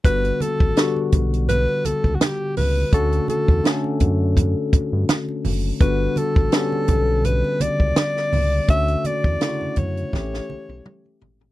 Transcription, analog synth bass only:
X:1
M:4/4
L:1/16
Q:"Swing 16ths" 1/4=83
K:Glyd
V:1 name="Analog synth bass" clef=bass
G,,,2 z A,,, z2 B,,,4 C,, C,, z2 C,,2 | D,,2 z E,, z2 F,,4 G,, G,, z2 F,,,2 | G,,,2 z A,,, z2 B,,,4 C,, C,, z2 C,,2 | D,,2 z E,, z F,, F,,2 A,,,2 B,,, B,,, z2 ^G,,,2 |]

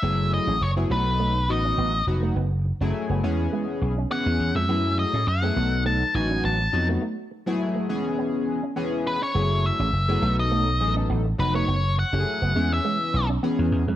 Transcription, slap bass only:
X:1
M:4/4
L:1/16
Q:1/4=103
K:F#dor
V:1 name="Slap bass" clef=bass
F,,,3 A,,, F,,,2 B,,,4 A,,,2 A,,,2 ^E,,,2 | F,,,3 F,,, z F,,, E,,2 z2 B,,,2 z E,, E,, ^E,, | F,,3 A,, F,,2 B,,,4 A,,,2 A,,,2 ^E,,2 | z16 |
F,,,3 A,,, F,,,2 B,,,4 A,,,2 A,,,2 ^E,,,2 | F,,,3 F,,, z F,,, E,,2 z2 B,,,2 z E,, E,, ^E,, |]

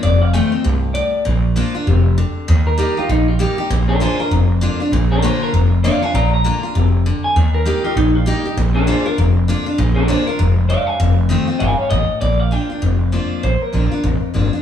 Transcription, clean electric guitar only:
X:1
M:4/4
L:1/8
Q:"Swing" 1/4=197
K:Bb
V:1 name="Clean electric guitar"
d f g3 f d2 | z8 | [K:Bbmix] z B2 F E F E2 | z [DB] [Ac] B z4 |
z [DB] [Ac] B z2 [df] [fa] | [db] b4 z2 a | z B2 F E F E2 | z [DB] [Ac] B z4 |
z [DB] [Ac] B z2 [df] [fa] | z4 [fa] [_df] e2 | [K:Bb] d f g3 f d2 | c B4 z3 |]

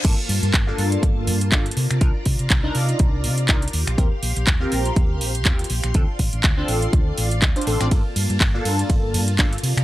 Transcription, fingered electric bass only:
X:1
M:4/4
L:1/16
Q:"Swing 16ths" 1/4=122
K:Gm
V:1 name="Fingered electric bass" clef=bass
G,,, z G,, G,, G,,, z G,, z G,,,2 G,,2 G,,, z C, C, | C,, z C, C, C,, z C, z C,,2 C,2 C,, z E,, B,,, | E,, z B,,, B,,, z2 B,,, z E,,2 B,,,2 E,, z B,,, B,,, | z2 A,,, A,,, D,, z A,,, z D,, z A,,,2 D,, z A,,, A,,, |
z2 G,, G,, G,,, z G,, z G,,,2 G,,2 G,,, z C, C, |]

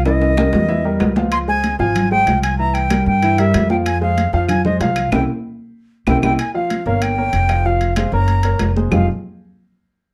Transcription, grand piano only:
X:1
M:4/4
L:1/8
Q:1/4=190
K:Fm
V:1 name="Grand piano"
[=E,=E^d]2 [G,GB]2 [E,E=e] [G,GB]2 [F,Ff]- | [F,Ff] [A,Ac]2 [F,Ff]2 [A,Ac] [F,Ff]2 | [=E,=E=e]2 [G,GB]2 [E,Ee] [G,GB]2 [F,Ff]- | [F,Ff] [A,Ac]2 [F,Ff]2 [A,Ac] [F,Ff]2 |
[C=EG] z4 z [CEG] [CEG] | z [F,Ff]2 [B,Bd]2 [B,Bd]2 [F,Ff] | [F,Ff]2 [A,Ac] [B,Bd]2 [B,Bd]2 [A,Ac] | [F,CEFGA] z6 z |]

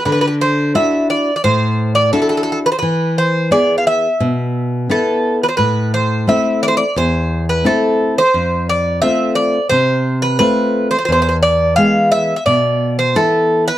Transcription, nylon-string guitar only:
X:1
M:4/4
L:1/8
Q:1/4=87
K:Ephr
V:1 name="Nylon-string guitar"
D,2 [DE^F]2 A,,2 [DEF]2 | E,2 [B,E^G]2 B,,2 [B,EB]2 | A,,2 [A,CE]2 E,,2 [A,CE]2 | F,,2 [A,CF]2 C,2 [A,CF]2 |
E,,2 [E,^G,B,]2 B,,2 [E,B,E]2 |]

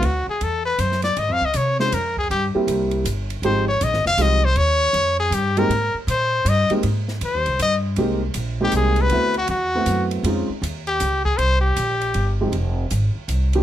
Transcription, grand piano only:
X:1
M:3/4
L:1/8
Q:"Swing" 1/4=158
K:Ab
V:1 name="Grand piano"
z6 | z3 [A,DEFc] z2 | z [G,B,C=EG]3 z2 | [F,A,CEG] z3 [F,A,CEG] z |
z4 z [A,B,CEG] | z4 z [A,B,CEG] | z6 | [A,B,CEG] z2 [A,B,CEG]3 |
[=A,=B,C=E^F] z2 [A,B,CEF]3 | [A,CDEF] z4 z | z4 z [F,A,CEG] | z4 z [F,B,DEG] |]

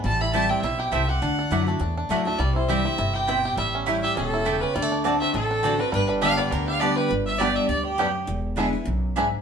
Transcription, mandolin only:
X:1
M:4/4
L:1/8
Q:"Swing" 1/4=204
K:G
V:1 name="Mandolin"
z2 [A,Ecg] z3 [A,Ecg] z | z2 [A,Edf] z3 [A,Edf] z | z2 [CEcg] z3 [CEcg] z | z2 [A,E^cg] z3 [A,Ecg] z |
z2 [CFda] z3 [CFda] z | z2 [B,Gda] z3 [B,Gda] z | z2 [B,Gdg] z3 [B,Gdg] z | z2 [D^Geb] z3 [DGeb] z |]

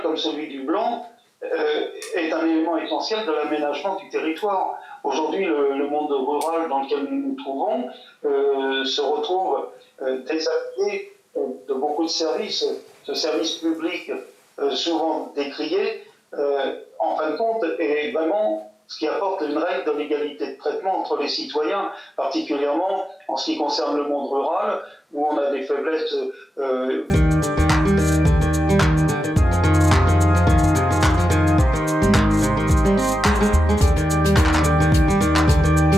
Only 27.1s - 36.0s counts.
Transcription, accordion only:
X:1
M:4/4
L:1/8
Q:"Swing 16ths" 1/4=108
K:Eb
V:1 name="Accordion"
[Gd]8 | [F,FAe]8 | [EGc]8 | [Gd]8 |]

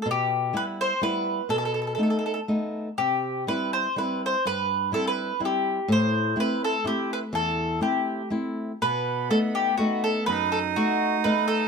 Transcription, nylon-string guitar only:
X:1
M:3/4
L:1/8
Q:"Swing" 1/4=124
K:Bphr
V:1 name="Nylon-string guitar"
B,,2 [G,B,E]2 [G,B,E]2 | B,,2 [A,B,^D]2 [A,B,D]2 | C,2 [G,CE]2 [G,CE]2 | G,,2 [G,CE]2 [G,CE]2 |
A,,2 [A,CE]2 [A,CE]2 | E,,2 [A,CE]2 [A,CE]2 | B,,2 [A,B,^D]2 [A,B,D]2 | F,,2 [A,B,^D]2 [A,B,D]2 |]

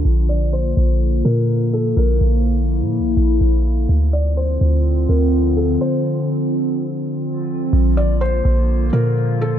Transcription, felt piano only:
X:1
M:4/4
L:1/8
Q:1/4=125
K:Bblyd
V:1 name="Felt piano"
z d c3 B2 A | B2 z6 | z d c3 B2 A | c2 z6 |
z d c3 B2 A |]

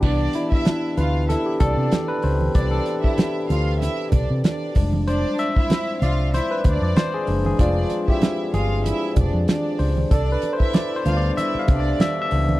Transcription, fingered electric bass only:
X:1
M:4/4
L:1/16
Q:"Swing 16ths" 1/4=95
K:C
V:1 name="Fingered electric bass" clef=bass
C,,2 z4 D,,3 z C,, C, z2 _D,,2 | C,,2 z4 D,,3 z C,, C, z2 F,,,2- | F,,,2 z4 C,,3 z D,, F,, z2 ^F,,,2 | F,,,2 z4 G,,,3 z F,,, F,, z2 _D,,2 |
C,,2 z4 D,,2 z2 C,,2 z2 _D,,2 |]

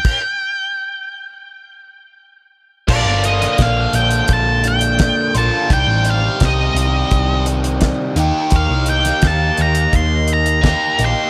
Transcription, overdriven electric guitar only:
X:1
M:4/4
L:1/8
Q:1/4=85
K:Bb
V:1 name="Overdriven electric guitar"
z8 | [B,,D,B,DF]6- [B,,D,B,DF] [B,,D,B,DF] | [C,E,G,CG]6- [C,E,G,CG] [E,B,EG]- | [E,B,EG]6 [E,B,EG] [E,B,EG] |]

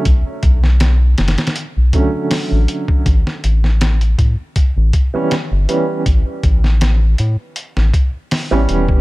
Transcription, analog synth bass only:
X:1
M:4/4
L:1/16
Q:"Swing 16ths" 1/4=80
K:Amix
V:1 name="Analog synth bass" clef=bass
B,,, z B,,,4 F,,, z2 B,,, z3 A,,, z2 | A,,, z A,,,4 A,, z2 A,,, z3 G,,, z2 | A,,, z A,,,4 A,, z2 A,,, z3 A,,, E,,,2 |]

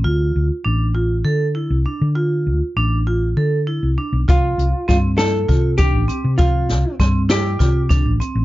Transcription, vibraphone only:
X:1
M:7/8
L:1/8
Q:1/4=99
K:Dm
V:1 name="Vibraphone"
F2 D F A E D | F2 D F A E D | F2 C E F D C | F2 C E F D C |]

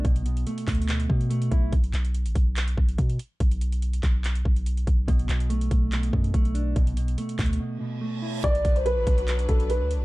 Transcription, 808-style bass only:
X:1
M:4/4
L:1/16
Q:1/4=143
K:Bm
V:1 name="808-style bass" clef=bass
B,,,4 z2 D,,4 B,,4 B,,,2 | B,,,2 B,,,3 A,,, B,,,4 B,,,2 B,,2 z2 | B,,,6 B,,,4 B,,,4 B,,,2 | B,,,2 B,,,4 B,,,4 F,,2 B,,,4 |
B,,,4 z2 D,,2 z8 | B,,,2 B,,,3 A,,, B,,,4 B,,,3 D,,3/2 B,,,3/2 |]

